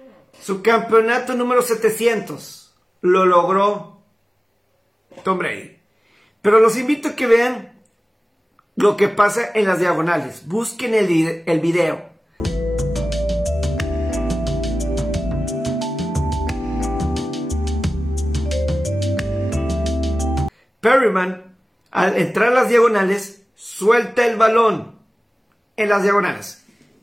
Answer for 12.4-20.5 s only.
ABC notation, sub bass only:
X:1
M:4/4
L:1/16
Q:1/4=89
K:Am
V:1 name="Sub bass" clef=bass
A,,,6 D,,2 D,,2 A,,,6- | A,,,2 z4 D,,2 A,,,3 D,, z2 D,,2 | D,,6 G,,2 G,,2 D,,6 |]